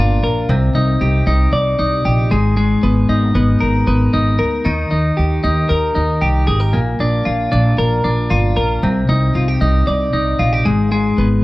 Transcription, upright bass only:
0.00 0.18 G1 medium
0.22 0.44 A#1 medium
0.49 0.70 C2 loud
0.75 0.96 C2 medium
1.01 1.23 C2 medium
1.27 1.48 C2 medium
1.53 1.74 C2 medium
1.79 2.01 C2 medium
2.05 2.27 A#1 medium
2.32 2.74 G#1 medium
2.83 3.05 G#1 medium
3.09 3.31 G#1 medium
3.35 3.57 G#1 medium
3.62 3.83 G#1 medium
3.88 4.09 G#1 medium
4.14 4.35 G#1 medium
4.40 4.61 D2 medium
4.66 4.87 D#2 loud
4.92 5.14 D#2 medium
5.19 5.40 D#2 medium
5.44 5.66 D#2 medium
5.70 5.92 D#2 medium
5.96 6.18 D#2 medium
6.22 6.43 C2 medium
6.48 6.70 G#1 medium
6.74 6.96 A#1 medium
7.00 7.22 A#1 medium
7.26 7.48 A#1 medium
7.52 7.74 A#1 loud
7.79 8.00 A#1 medium
8.05 8.26 A#1 medium
8.31 8.52 G1 medium
8.57 8.78 A#1 medium
8.83 9.04 C2 loud
9.09 9.30 C2 loud
9.35 9.57 C2 medium
9.62 9.83 C2 loud
9.88 10.09 C2 medium
10.14 10.35 C2 medium
10.39 10.61 A#1 medium
10.66 11.08 G#1 medium
11.18 11.39 G#1 medium

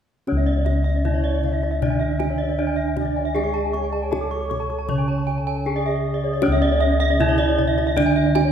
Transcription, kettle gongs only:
0.27 2.54 C#4 medium
0.32 4.87 C#2 medium
1.04 1.12 D4 soft
2.59 2.67 D4 soft
3.36 5.62 G#4 medium
4.12 4.20 D4 soft
4.89 7.16 C#3 medium
5.66 5.74 D4 soft
6.43 8.51 C#4 medium
6.48 8.51 C#2 medium
7.20 7.28 D4 soft

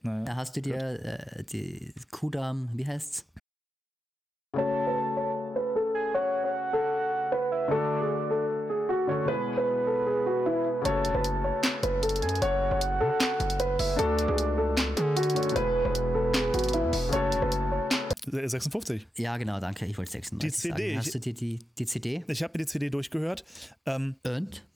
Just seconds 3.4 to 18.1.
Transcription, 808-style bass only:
10.85 11.06 F#1 loud
11.05 11.14 E1 loud
11.15 11.52 F#1 loud
11.83 12.24 F#1 loud
12.22 12.41 F#2 loud
12.42 12.70 F#1 loud
12.71 13.02 F#1 loud
13.01 13.10 C#3 loud
13.40 13.78 F#1 loud
13.79 13.98 F#1 loud
13.99 14.27 D2 loud
14.28 14.94 C#2 loud
14.97 15.53 D3 loud
15.56 15.84 E1 loud
15.85 16.51 E1 loud
16.54 16.85 G#1 loud
16.83 16.92 E2 loud
16.93 17.12 E1 loud
17.13 17.34 F#1 loud
17.32 17.41 E1 loud
17.42 17.80 F#1 loud

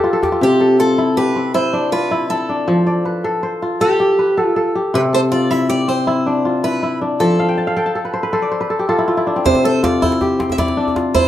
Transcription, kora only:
0.00 0.47 F3 medium
0.00 0.32 F4 medium
0.00 0.22 G4 medium
0.00 0.13 A4 medium
0.00 0.47 B4 medium
0.00 0.49 D5 medium
0.00 0.19 F5 medium
0.13 0.60 A4 medium
0.22 1.17 G4 medium
0.32 0.79 F4 medium
0.41 2.73 C3 medium
0.60 1.92 A4 medium
0.79 1.61 F4 medium
0.98 1.54 E4 medium
1.17 2.58 G4 medium
1.36 3.11 C4 medium
1.55 1.98 E4 medium
1.73 2.49 D4 medium
1.92 3.44 F4 medium
2.11 2.30 E4 medium
2.30 3.68 E4 medium
2.49 4.17 D4 medium
2.68 4.99 F3 medium
2.87 3.97 D5 medium
3.05 4.18 B4 medium
3.24 3.80 A4 medium
3.43 4.25 C5 medium
3.62 5.14 F4 medium
3.81 4.37 A4 medium
4.00 4.75 G4 medium
4.19 5.00 B4 medium
4.37 4.56 A4 medium
4.56 5.13 A4 medium
4.75 5.69 G4 medium
4.94 7.25 C3 medium
5.13 6.45 A4 medium
5.32 6.13 F4 medium
5.51 6.07 E4 medium
5.69 7.10 G4 medium
5.88 7.68 C4 medium
6.07 6.51 E4 medium
6.26 7.01 D4 medium
6.45 7.97 F4 medium
6.64 6.82 E4 medium
6.83 7.45 E4 medium
7.01 8.69 D4 medium
7.20 9.51 F3 medium
7.39 7.67 F5 medium
7.49 7.76 G5 medium
7.58 7.85 A5 medium
7.67 8.67 F5 medium
7.76 7.95 A4 medium
7.76 8.70 G5 medium
7.86 8.73 A5 medium
7.95 8.32 A4 medium
8.05 8.23 B4 medium
8.14 8.33 C5 medium
8.23 8.58 B4 medium
8.33 8.70 A4 medium
8.33 8.51 C5 medium
8.42 9.53 D5 medium
8.52 9.70 C5 medium
8.61 9.42 B4 medium
8.70 8.88 A4 medium
8.79 10.21 G4 medium
8.89 9.07 F4 medium
8.89 9.64 A4 medium
8.98 9.17 E4 medium
9.08 9.83 F4 medium
9.17 9.89 E4 medium
9.27 10.77 D4 medium
9.36 10.39 C4 medium
9.45 11.28 C3 medium
9.64 10.96 A4 medium
9.83 10.65 F4 medium
10.02 10.58 E4 medium
10.21 11.28 G4 medium
10.39 11.28 C4 medium
10.59 11.02 E4 medium
10.77 11.28 D4 medium
10.96 11.28 F4 medium
11.15 11.28 E4 medium

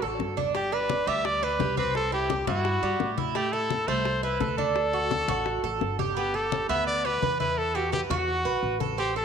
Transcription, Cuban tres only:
0.02 0.36 A4 medium
0.37 0.54 D4 medium
0.55 0.72 G3 medium
0.72 1.06 D4 medium
1.07 1.41 G3 medium
1.43 1.60 D4 medium
1.60 1.77 G4 medium
1.77 2.11 C4 medium
2.12 2.29 E4 medium
2.30 2.47 G4 medium
2.48 2.82 E4 medium
2.83 3.17 G3 medium
3.18 3.35 E4 medium
3.35 3.52 A3 medium
3.53 3.87 E4 medium
3.88 4.22 A3 medium
4.23 4.40 E4 medium
4.41 4.58 A4 medium
4.58 4.92 D4 medium
4.93 5.10 F#4 medium
5.11 5.28 A4 medium
5.29 5.63 F#4 medium
5.64 5.98 A4 medium
5.99 6.16 G4 medium
6.17 6.34 B3 medium
6.34 6.68 G4 medium
6.69 7.03 B3 medium
7.05 7.22 G4 medium
7.22 7.39 B4 medium
7.40 7.74 E4 medium
7.75 7.92 F#4 medium
7.92 8.10 B4 medium
8.10 8.44 F#4 medium
8.45 8.79 B4 medium
8.80 8.98 A4 medium
8.98 9.15 C4 medium
9.16 9.25 A4 medium

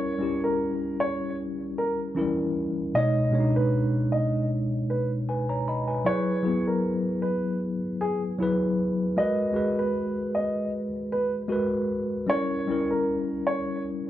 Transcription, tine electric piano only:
0.00 0.14 G3 medium
0.00 0.15 C#4 medium
0.00 0.15 E4 medium
0.00 0.16 A#4 medium
0.18 1.51 G3 medium
0.18 1.52 C#4 medium
0.18 1.52 E4 medium
0.22 1.53 G4 medium
2.15 2.23 E3 medium
2.15 2.83 C#4 medium
2.15 2.83 E4 medium
2.19 2.85 G3 medium
2.19 2.84 A#4 medium
2.95 3.28 B2 medium
2.95 3.28 G#3 medium
2.95 3.29 D#4 medium
2.95 3.30 C#5 medium
3.31 4.63 B2 medium
3.31 4.64 G#3 medium
3.31 3.41 D4 medium
3.31 4.65 C#5 medium
3.40 4.68 D#4 medium
5.29 5.50 B4 medium
5.29 5.50 G#5 medium
5.49 5.66 C#5 medium
5.49 5.66 A#5 medium
5.68 5.89 D#5 medium
5.68 5.89 B5 medium
5.88 6.07 B4 soft
5.88 6.25 G#5 medium
6.04 6.38 F#3 medium
6.04 6.39 E4 medium
6.04 6.40 G#4 medium
6.04 6.40 B4 medium
6.43 7.75 F#3 medium
6.43 7.77 B3 medium
6.43 7.76 E4 medium
6.43 7.76 G#4 medium
8.39 9.06 F#3 medium
8.39 9.06 E4 medium
8.39 9.07 G#4 medium
8.43 9.08 B4 medium
9.17 9.50 G#3 medium
9.17 9.51 F#4 medium
9.17 9.52 A#4 medium
9.17 9.52 B4 medium
9.52 10.86 G#3 medium
9.52 10.86 F#4 medium
9.52 10.87 G#4 medium
9.52 10.88 B4 medium
11.48 12.16 G#3 medium
11.48 12.17 F#4 medium
11.48 12.18 A#4 medium
11.52 12.18 B4 medium
12.27 12.61 G3 medium
12.27 12.62 C#4 medium
12.27 12.63 E4 medium
12.27 12.63 A#4 medium
12.67 13.99 G3 medium
12.67 14.00 C#4 medium
12.67 14.00 E4 medium
12.71 14.01 A#4 medium

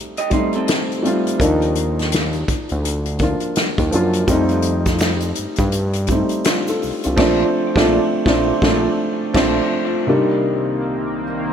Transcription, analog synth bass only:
1.40 2.44 D#2 loud
2.49 2.58 D2 soft
2.72 3.35 D2 medium
3.79 3.91 D#2 medium
3.94 4.25 F#2 medium
4.29 5.33 F2 loud
5.39 5.47 G2 soft
5.59 6.23 G2 loud
6.84 6.92 C2 soft
7.06 7.18 C2 medium
7.19 7.44 A#1 loud
7.77 7.99 A#1 loud
8.27 8.53 A#1 loud
8.63 8.89 A#1 loud
9.35 9.61 A#1 medium

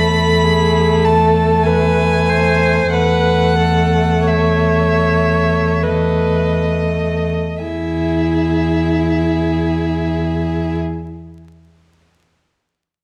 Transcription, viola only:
0.00 0.47 A4 soft
0.45 1.06 G#4 soft
1.05 1.68 A4 soft
1.66 2.31 B4 soft
2.29 2.95 C5 soft
2.93 3.58 B4 soft
3.59 4.27 A4 soft
4.28 5.85 C#5 soft
5.83 6.74 B4 soft
7.63 10.77 E4 soft

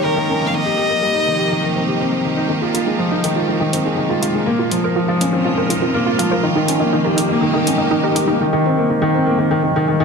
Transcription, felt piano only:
0.00 0.04 D#3 medium
0.00 0.56 G3 medium
0.00 0.40 A#3 medium
0.00 0.29 C#4 medium
0.00 0.56 D#4 medium
0.00 0.56 G4 medium
0.04 0.15 D#3 medium
0.16 0.28 D#3 medium
0.29 0.41 C#4 medium
0.40 0.53 A#3 medium
0.53 0.60 D#3 medium
0.65 0.76 G4 medium
0.78 0.85 G4 medium
0.90 1.02 A#3 medium
1.02 1.14 G3 medium
1.14 1.22 D#4 medium
1.27 1.39 D#3 medium
1.38 1.51 G4 medium
1.51 1.61 D#3 medium
1.63 1.75 D#3 medium
1.75 1.88 C4 medium
1.88 2.00 G4 medium
2.00 2.11 C4 medium
2.13 2.20 C4 medium
2.25 2.37 D#3 medium
2.37 2.44 D#4 medium
2.49 2.57 D#3 medium
2.62 2.72 F4 medium
2.74 2.81 F4 medium
2.86 2.98 G#3 medium
2.99 3.11 F3 medium
3.11 3.18 D#4 medium
3.23 3.35 D#3 medium
3.36 3.48 F4 medium
3.48 3.59 D#3 medium
3.60 3.72 D#3 medium
3.73 3.85 C4 medium
3.85 3.97 G#3 medium
3.97 4.04 D#3 medium
4.09 4.20 F4 medium
4.22 4.29 F4 medium
4.34 4.46 G#3 medium
4.46 4.58 A#3 medium
4.59 4.66 F4 medium
4.71 4.83 F3 medium
4.84 4.96 A#4 medium
4.96 5.07 F3 medium
5.08 5.20 F3 medium
5.21 5.33 C#4 medium
5.33 5.45 C4 medium
5.45 5.52 F3 medium
5.57 5.68 A#4 medium
5.70 5.77 A#4 medium
5.81 5.94 C4 medium
5.94 6.06 A#3 loud
6.07 6.14 F4 medium
6.19 6.31 F3 medium
6.32 6.43 A#4 medium
6.43 6.54 D#3 medium
6.56 6.68 D#3 medium
6.68 6.80 C#4 medium
6.80 6.92 A#3 medium
6.93 7.00 D#3 medium
7.05 7.16 G4 medium
7.18 7.25 G4 medium
7.30 7.40 A#3 medium
7.42 7.53 D#3 medium
7.55 7.66 D#3 medium
7.67 7.78 C#4 medium
7.79 7.91 A#3 medium
7.91 7.98 D#3 medium
8.03 8.15 G4 medium
8.16 8.23 G4 medium
8.29 8.39 A#3 medium
8.41 8.51 D#3 medium
8.53 8.64 D#3 loud
8.65 8.77 C4 medium
8.78 8.88 A#3 medium
8.90 9.00 D#3 medium
9.02 9.14 D#3 loud
9.14 9.26 C4 medium
9.26 9.37 A#3 medium
9.38 9.49 D#3 medium
9.51 9.61 D#3 loud
9.63 9.74 D#3 medium
9.76 9.86 D#3 loud
9.88 9.99 D#3 medium
10.00 10.04 D#3 loud

